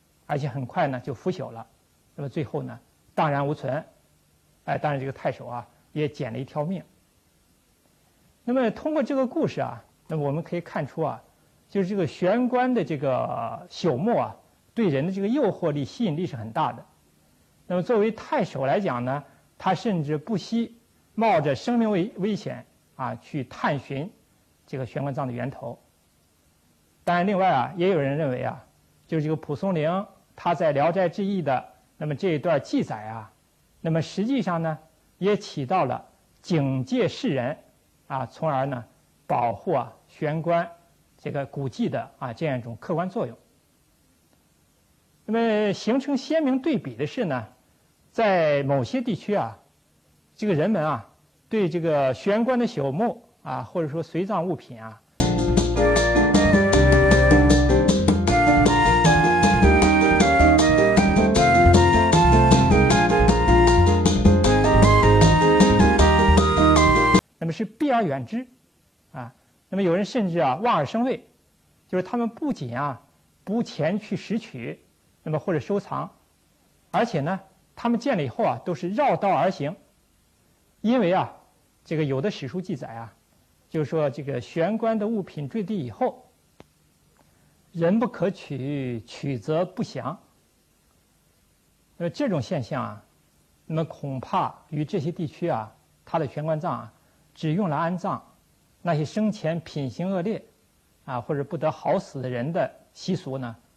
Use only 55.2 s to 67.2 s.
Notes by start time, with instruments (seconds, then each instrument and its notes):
Already playing: grand piano D3
55.20 upright bass A#1, nylon-string guitar F3 G#3 D4 F4
55.38 grand piano F3 F4, high conga, maracas
55.48 upright bass A#1
55.57 high bongo, high conga, maracas
55.76 grand piano G#3 G#4, nylon-string guitar G#3 D4 F4, trumpet A#3, flute D5, high conga, maracas
55.96 grand piano F3 F4, muted nylon-string guitar stroke, high bongo, high conga, maracas
56.15 grand piano D3 D4, nylon-string guitar G#3 D4 F4, high conga, maracas
56.33 nylon-string guitar F3 G#3 D4 F4, trumpet A#3, flute D#5, high bongo, low bongo, high conga, maracas
56.44 upright bass G2
56.52 trumpet G3, grand piano G3 G4, flute D5, high conga, maracas
56.72 upright bass C2, nylon-string guitar C3 D#3 G3 D4 G4, grand piano D4, high bongo, maracas
56.92 high bongo, high conga, maracas
57.02 upright bass C2
57.11 grand piano C4 C5, high bongo, high conga, maracas
57.30 grand piano D3 D4, nylon-string guitar D#3 G3 D4 G4, low bongo, maracas
57.50 muted nylon-string guitar stroke, low bongo, high conga, maracas
57.69 nylon-string guitar D#3 G3 D4 G4, grand piano C4 C5, high conga, maracas
57.88 nylon-string guitar D#3 G3 D4 G4, low bongo, high conga, maracas
57.98 upright bass F2
58.08 grand piano F3 F4, low bongo, high conga, maracas
58.27 upright bass A#1, nylon-string guitar D3 A#3 D4 F4, trumpet D4, flute F5, high bongo, high conga, maracas
58.47 grand piano D3 D4 D5, high conga, maracas
58.57 upright bass A#1
58.66 trumpet F4, flute A#5, high bongo, high conga, maracas
58.85 upright bass A#1, grand piano F3 F4 A#4, nylon-string guitar A#3 D4 F4, high conga, maracas
59.04 grand piano D3 D4 D5, trumpet F4, flute G#5, muted nylon-string guitar stroke, high bongo, high conga, low conga, maracas
59.14 upright bass F2
59.23 grand piano F3 F4 A#4, nylon-string guitar A#3 D4 F4, high conga, maracas
59.43 nylon-string guitar D3 A#3 D4 F4, high bongo, low bongo, high conga, maracas
59.53 upright bass A#1
59.62 upright bass D2, grand piano G3 G4 A#4, nylon-string guitar A#3 D4 F4, trumpet D#4, flute G5, high conga, maracas
59.82 upright bass D#2, grand piano D#3 D#4 D#5, nylon-string guitar D#3 G3 C#4 G4, high bongo, high conga, maracas
60.01 grand piano G3 G4 A#4, high bongo, high conga, maracas
60.11 upright bass D#2
60.20 trumpet C#4, flute F5, high bongo, high conga, maracas
60.39 upright bass D#2, grand piano D#3 D#4 D#5, nylon-string guitar G3 C#4 G4, high bongo, maracas
60.58 trumpet A#3, flute D#5, muted nylon-string guitar stroke, high bongo, high conga, maracas
60.68 upright bass A#1
60.77 grand piano G3 G4 A#4, nylon-string guitar G3 C#4 G4, high conga, maracas
60.96 nylon-string guitar D#3 G3 C#4 G4, trumpet D#4, flute G5, high bongo, low bongo, high conga, maracas
61.07 upright bass D#2
61.16 upright bass D#2, nylon-string guitar G3 C#4 G4, grand piano A3 A4 C5, high bongo, high conga, maracas
61.35 upright bass F2, nylon-string guitar C3 D#3 A3 C4 F4, trumpet C4, flute F5, high bongo, maracas
61.54 grand piano F3 F4 F5, high conga, maracas
61.65 upright bass F2
61.74 trumpet F4, flute A#5, high bongo, high conga, maracas
61.93 upright bass F2, grand piano A3 A4 C5, nylon-string guitar A3 C4 F4, high conga, maracas
62.12 grand piano F3 F4 F5, trumpet F4, flute A5, muted nylon-string guitar stroke, high bongo, high conga, low conga, maracas
62.23 upright bass C2
62.32 grand piano A3 A4 C5, nylon-string guitar A3 C4 F4, high conga, maracas
62.51 nylon-string guitar C3 D#3 A3 C4 F4, high bongo, low bongo, high conga, maracas
62.61 upright bass F2
62.70 upright bass C2, grand piano G#3 G#4 A#4, nylon-string guitar A3 C4 F4, trumpet D#4, flute G5, high conga, maracas
62.89 upright bass A#1, nylon-string guitar F3 G#3 D4 F4, grand piano F3 F4 F5, trumpet F4, flute G#5, high bongo, high conga, maracas
63.09 grand piano G#3 G#4 A#4, trumpet F4, flute G#5, high bongo, high conga, maracas
63.19 upright bass A#1
63.28 trumpet F4, flute A#5, high bongo, high conga, maracas
63.47 upright bass A#1, grand piano F3 F4 F5, nylon-string guitar G#3 D4 F4, high bongo, maracas
63.66 muted nylon-string guitar stroke, high bongo, high conga, maracas
63.77 upright bass F2
63.86 grand piano G#3 G#4 A#4, nylon-string guitar G#3 D4 F4, high conga, maracas
64.05 nylon-string guitar F3 G#3 D4 F4, high bongo, low bongo, high conga, maracas
64.15 upright bass A#1
64.24 upright bass F2, grand piano G#3 G#4 C5, nylon-string guitar G#3 D4 F4, high bongo, high conga, maracas
64.44 upright bass G#1, nylon-string guitar D#3 G#3 C4 D#4 G#4, trumpet D#4, flute G#5, high bongo, high conga, maracas
64.63 grand piano D#3 D#4 D#5, trumpet G4, flute A#5, high conga, maracas
64.74 upright bass G#1
64.82 trumpet G#4, flute C6, high bongo, high conga, maracas
65.02 upright bass G#1, grand piano G#3 G#4 C5, nylon-string guitar C4 D#4 G#4, trumpet D#4, flute A#5, high conga, maracas
65.21 grand piano D#3 D#4 D#5, muted nylon-string guitar stroke, high bongo, high conga, low conga, maracas
65.31 upright bass D#2
65.41 grand piano G#3 G#4 C5, nylon-string guitar C4 D#4 G#4, high conga, maracas
65.60 nylon-string guitar D#3 G#3 C4 D#4 G#4, high bongo, low bongo, high conga, maracas
65.70 upright bass G#1
65.79 upright bass D2, grand piano G3 G4 A#4, nylon-string guitar C4 D#4 G#4, trumpet F4, flute G#5, high conga, maracas
65.98 upright bass D#2, nylon-string guitar D#3 G3 D#4 F4, grand piano D#3 D#4 D#5, trumpet G4, flute A#5, high bongo, high conga, maracas
66.18 grand piano G3 G4 A#4, high bongo, high conga, maracas
66.28 upright bass D#2
66.37 trumpet A#4, flute D#6, high bongo, high conga, maracas
66.56 upright bass D#2, grand piano D#3 D#4 D#5, nylon-string guitar G3 D#4 F4, high bongo, maracas
66.76 trumpet G4, flute C6, muted nylon-string guitar stroke, high bongo, high conga, maracas
66.86 upright bass A#1
66.95 grand piano G3 G4 A#4, nylon-string guitar G3 D#4 F4, high conga, maracas
67.14 nylon-string guitar D#3 G3 D#4 F4, high bongo, low bongo, high conga, maracas